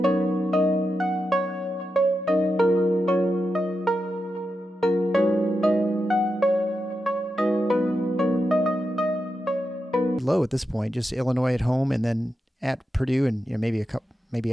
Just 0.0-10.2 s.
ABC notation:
X:1
M:4/4
L:1/16
Q:1/4=94
K:Blyd
V:1 name="Synth pluck"
c z2 d z2 f z c3 z c z d z | A z2 c z2 d z A3 z3 A z | c z2 d z2 f z c3 z c z d z | B2 z c z d d z d z2 c z2 B z |]
V:2 name="Marimba"
[F,CDA]3 [F,CDA] z8 z2 [F,CDA]2 | [F,CEA]3 [F,CEA] z8 z2 [F,CEA]2 | [G,DFB]3 [G,DFB] z8 z2 [G,DFB]2 | [F,B,DB]3 [F,B,DA] z8 z2 [F,B,DA]2 |]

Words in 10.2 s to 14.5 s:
low at this point. Just Illinois at home and then at Purdue and you know maybe a couple, maybe